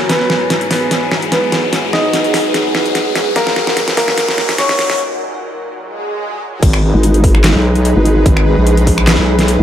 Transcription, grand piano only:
0.09 B3 B4
0.71 B3 B4
1.32 B3 B4
1.93 D#4 D#5
3.36 A#3 A#4
3.97 A#3 A#4
4.58 C#4 C#5

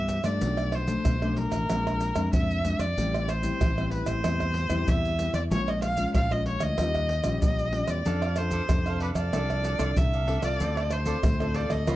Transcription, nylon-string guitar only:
Already playing: G2 E3 B3 D4
0.23 F3 A3 D4
0.41 B2
0.88 F3 A3 D4
1.06 B2
1.21 F3 A3 D4
1.70 A#2 G#3 C4 D4
2.15 G#3 C4 D4
2.33 F3
2.64 G#3 C4 D4
2.97 A2 G3 C4 E4
3.43 G3 C4 E4
3.61 E3
3.78 G3 C4 E4
4.25 A2 G3 C4 E4
4.70 G3 C4 E4
4.89 E3
5.19 G3 C4 E4
5.52 A#2 G#3 C#4 F4
5.97 G#3 C#4 F4
6.16 F3
6.32 G#3 C#4 F4
6.79 D#3 G3 C#4 F4
7.24 G3 C#4 F4
7.42 A#2
7.72 G3 C#4 F4
8.05 F3 C4 D4 A4
8.38 C4 D4 A4
8.68 C3 C4 D4 A4
9.32 F3 C4 D4 A4
9.79 C4 D4 A4
9.96 C3
10.27 C4 D4 A4
10.42 C4 F4 A4
10.60 D3
11.06 C4 F4 A4
11.23 A2
11.40 C4 F4 A4
11.86 C#3 B3 F4 A#4

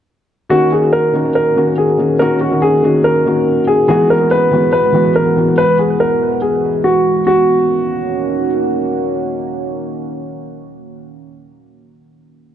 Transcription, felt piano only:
0.49 D#3 A#3 C#4 F#4
1.13 D#3 A#3 C#4 F#4
1.55 D#3 A#3 C#4 F#4
1.98 D#3 A#3 C#4 F#4
2.19 D#3 A#3 C#4 F#4
2.50 D#3 A#3 C#4 F#4
2.82 D#3 A#3 C#4 F#4
3.25 D#3 A#3 C#4 F#4
3.88 E3 G#3 B3 F#4
4.51 E3 G#3 B3 F#4
4.92 E3 G#3 B3 F#4
5.36 E3 G#3 B3 F#4

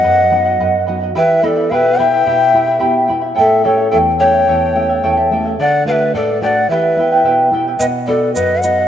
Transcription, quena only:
Already playing: F#5
1.17 E5
1.44 D5 D#5
1.70 F5
1.75 E5
1.98 G5
3.39 E5
3.65 C#5
3.91 E5
4.20 G5
5.60 F#5
5.87 F5
5.91 E5
6.15 D5
6.42 G5
6.47 F#5
6.70 E5
7.79 D#5
8.07 D5
8.33 D#5
8.60 F#5

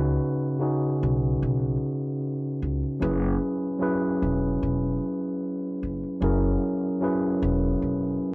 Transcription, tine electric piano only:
Already playing: C#3 C#4 D#4 F#4 B4
0.59 C#3 C#4 D#4 F#4 G#4
3.00 F#3 C#4 E4 G#4 B4
3.79 F#3 C#4 E4 G#4 B4
6.21 F#3 C#4 E4 G#4 A#4
7.01 F#3 C#4 E4 G#4 B4

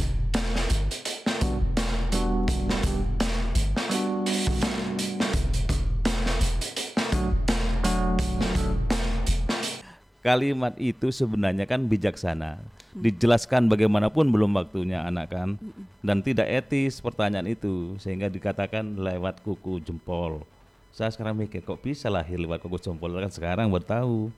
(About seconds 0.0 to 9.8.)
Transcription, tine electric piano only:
1.41 G3 B3 D4 F#4
2.12 G3 B3 D4 F#4
2.85 G3 B3 D4 G4
3.90 G3 B3 D4
3.94 F#4
7.12 F#3 A3 D4 F#4
7.83 F#3 A3 D4 F#4
8.55 F#3 A3 D4 A4

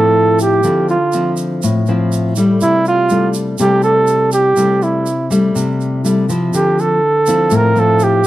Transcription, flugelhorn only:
Already playing: A4
0.42 G4
0.90 F4
2.62 E4
2.88 F4
3.60 G4
3.84 A4
4.33 G4
4.83 E4
6.55 G4
6.80 A4
7.56 A#4
7.80 A4
8.04 G4

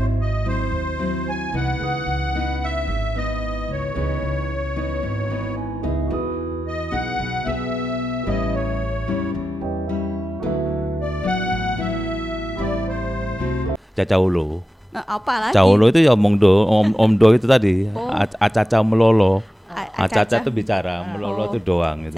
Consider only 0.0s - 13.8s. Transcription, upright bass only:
Already playing: G#1
0.72 D#2
1.53 C2
1.79 C#2
2.06 C#2
2.87 G#1
3.68 C#2
3.96 C#2
4.23 C#2
5.03 G#1
5.84 C#2
6.10 E2
6.92 B1
7.19 B1
7.46 B1
8.27 A1
9.08 E2
9.34 E2
9.61 E2
10.43 D2
11.24 A1
11.51 A1
11.77 A1
12.58 A1
13.38 C2
13.65 D2

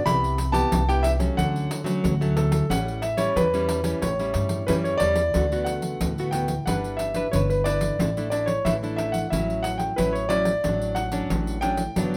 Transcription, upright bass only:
0.06 C2
0.72 C2
1.38 D2
2.04 D2
2.70 A1
3.36 E2
4.02 A1
4.35 G2
4.69 F#2
5.01 E2
5.35 D2
6.01 D2
6.67 G1
7.33 G1
7.99 A1
8.65 A1
9.32 A1
9.98 A1
10.64 A1
11.30 A1
11.96 G1

